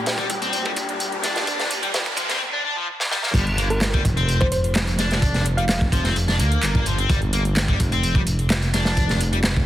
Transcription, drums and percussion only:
0.06 snare loud
0.06 closed hi-hat medium
0.06 closed hi-hat soft
0.18 kick loud
0.18 closed hi-hat soft
0.30 kick medium
0.30 closed hi-hat medium
0.42 closed hi-hat soft
0.53 closed hi-hat medium
0.53 closed hi-hat soft
0.65 kick loud
0.65 closed hi-hat soft
0.76 kick medium
0.76 closed hi-hat medium
0.89 closed hi-hat soft
1.00 closed hi-hat soft
1.00 closed hi-hat medium
1.12 closed hi-hat soft
1.24 snare soft
1.24 closed hi-hat medium
1.36 snare medium
1.36 closed hi-hat soft
1.47 kick loud
1.47 closed hi-hat soft
1.47 closed hi-hat medium
1.59 snare soft
1.59 closed hi-hat soft
1.71 closed hi-hat medium
1.83 closed hi-hat soft
1.94 snare loud
1.94 closed hi-hat soft
1.94 closed hi-hat medium
2.06 kick loud
2.06 closed hi-hat soft
2.17 kick medium
2.17 closed hi-hat medium
2.29 snare soft
2.29 closed hi-hat soft
3.00 snare medium
3.11 snare medium
3.23 snare medium
3.34 kick loud
3.34 closed hi-hat soft
3.34 closed hi-hat medium
3.34 crash medium
3.47 closed hi-hat soft
3.58 closed hi-hat medium
3.70 closed hi-hat soft
3.81 snare loud
3.81 clap loud
3.81 closed hi-hat medium
3.81 closed hi-hat soft
3.94 kick medium
3.94 closed hi-hat soft
4.05 kick loud
4.05 closed hi-hat medium
4.17 closed hi-hat soft
4.29 closed hi-hat soft
4.29 closed hi-hat medium
4.41 kick medium
4.41 closed hi-hat soft
4.52 closed hi-hat medium
4.64 closed hi-hat soft
4.75 snare loud
4.75 clap loud
4.75 closed hi-hat medium
4.75 closed hi-hat soft
4.87 closed hi-hat soft
4.99 snare soft
4.99 closed hi-hat medium
5.11 snare medium
5.11 closed hi-hat soft
5.22 kick loud
5.22 closed hi-hat soft
5.22 closed hi-hat medium
5.34 snare soft
5.34 closed hi-hat soft
5.46 closed hi-hat medium
5.58 closed hi-hat soft
5.69 snare loud
5.69 clap loud
5.69 closed hi-hat soft
5.69 closed hi-hat medium
5.81 kick medium
5.81 closed hi-hat soft
5.92 kick loud
5.92 closed hi-hat medium
6.04 snare soft
6.04 closed hi-hat soft
6.16 closed hi-hat medium
6.16 closed hi-hat soft
6.28 snare soft
6.28 closed hi-hat soft
6.39 closed hi-hat medium
6.52 closed hi-hat soft
6.63 clap loud
6.63 closed hi-hat medium
6.63 closed hi-hat soft
6.75 kick medium
6.75 closed hi-hat soft
6.86 closed hi-hat medium
6.98 closed hi-hat soft
7.10 kick loud
7.10 closed hi-hat soft
7.10 closed hi-hat medium
7.22 closed hi-hat soft
7.33 closed hi-hat medium
7.45 closed hi-hat soft
7.56 snare loud
7.56 clap loud
7.56 closed hi-hat medium
7.56 closed hi-hat soft
7.68 kick loud
7.68 closed hi-hat soft
7.80 kick loud
7.80 closed hi-hat medium
7.92 closed hi-hat soft
8.03 closed hi-hat medium
8.03 closed hi-hat soft
8.15 kick medium
8.15 closed hi-hat soft
8.27 closed hi-hat medium
8.39 closed hi-hat soft
8.50 snare loud
8.50 clap loud
8.50 closed hi-hat medium
8.50 closed hi-hat soft
8.62 closed hi-hat soft
8.74 snare soft
8.74 closed hi-hat medium
8.85 snare medium
8.85 closed hi-hat soft
8.97 kick loud
8.97 closed hi-hat medium
8.97 closed hi-hat soft
9.09 snare soft
9.09 closed hi-hat soft
9.20 closed hi-hat medium
9.33 closed hi-hat soft
9.44 snare loud
9.44 clap loud
9.44 closed hi-hat loud
9.44 closed hi-hat soft
9.56 kick medium
9.56 closed hi-hat soft

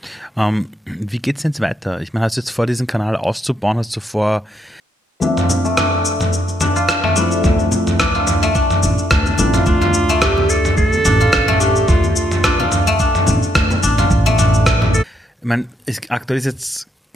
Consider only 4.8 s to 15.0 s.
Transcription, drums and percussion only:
5.22 high conga medium
5.22 shaker soft
5.37 mid tom medium
5.37 shaker soft
5.50 low conga medium
5.50 shaker medium
5.65 shaker soft
5.77 cross-stick medium
5.77 mid tom medium
5.77 muted conga soft
5.77 shaker soft
6.05 shaker medium
6.20 mid tom medium
6.20 low conga medium
6.20 shaker soft
6.33 shaker soft
6.48 shaker soft
6.60 mid tom medium
6.60 high conga medium
6.60 shaker medium
6.76 shaker soft
6.89 cross-stick medium
6.89 shaker soft
7.04 mid tom medium
7.04 high conga medium
7.16 shaker medium
7.32 shaker soft
7.44 kick loud
7.44 mid tom medium
7.44 high conga medium
7.44 shaker soft
7.59 shaker soft
7.72 low conga medium
7.72 shaker medium
7.87 mid tom medium
7.87 shaker soft
8.00 kick medium
8.00 cross-stick medium
8.00 muted conga soft
8.00 shaker soft
8.27 mid tom medium
8.27 shaker medium
8.43 shaker soft
8.55 kick loud
8.55 muted conga soft
8.55 shaker soft
8.70 mid tom medium
8.70 shaker soft
8.83 shaker medium
8.98 shaker soft
9.10 kick loud
9.10 cross-stick loud
9.10 mid tom medium
9.10 muted conga soft
9.10 shaker soft
9.26 high conga medium
9.26 shaker soft
9.38 high conga medium
9.38 shaker medium
9.54 mid tom medium
9.54 shaker soft
9.66 kick loud
9.66 shaker soft
9.82 mid tom medium
9.82 high conga medium
9.82 shaker soft
9.94 shaker medium
10.09 shaker soft
10.22 kick loud
10.22 cross-stick loud
10.22 mid tom medium
10.22 muted conga medium
10.22 shaker soft
10.37 high conga medium
10.37 low conga medium
10.49 shaker medium
10.65 mid tom medium
10.65 shaker soft
10.77 kick medium
10.77 shaker soft
10.93 high conga medium
10.93 shaker soft
11.05 mid tom medium
11.05 low conga medium
11.05 shaker medium
11.21 shaker soft
11.33 kick medium
11.33 cross-stick medium
11.33 shaker soft
11.48 mid tom medium
11.61 shaker medium
11.76 shaker soft
11.88 kick loud
11.88 mid tom medium
11.88 shaker soft
12.04 muted conga soft
12.04 high conga medium
12.04 shaker soft
12.16 shaker medium
12.31 mid tom medium
12.31 shaker soft
12.44 kick loud
12.44 cross-stick medium
12.44 muted conga soft
12.44 shaker soft
12.60 high conga medium
12.60 low conga medium
12.72 mid tom medium
12.72 shaker medium
12.87 shaker soft
13.00 kick medium
13.00 muted conga soft
13.00 shaker soft
13.15 mid tom medium
13.15 shaker soft
13.27 high conga medium
13.27 low conga medium
13.27 shaker medium
13.43 shaker soft
13.55 kick loud
13.55 cross-stick medium
13.55 mid tom medium
13.55 muted conga soft
13.55 shaker soft
13.71 high conga medium
13.71 low conga medium
13.71 shaker soft
13.83 shaker medium
13.98 mid tom medium
13.98 high conga soft
13.98 shaker soft
14.11 kick loud
14.11 shaker soft
14.26 high conga medium
14.26 shaker soft
14.39 mid tom medium
14.39 shaker medium
14.54 shaker soft
14.66 kick loud
14.66 cross-stick medium
14.66 muted conga medium
14.66 shaker soft
14.82 mid tom medium
14.82 high conga medium
14.82 low conga medium
14.94 shaker medium

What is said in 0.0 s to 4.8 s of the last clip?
Ähm, wie geht es jetzt weiter? Ich meine, hast du jetzt vor, diesen Kanal auszubauen, hast du vor,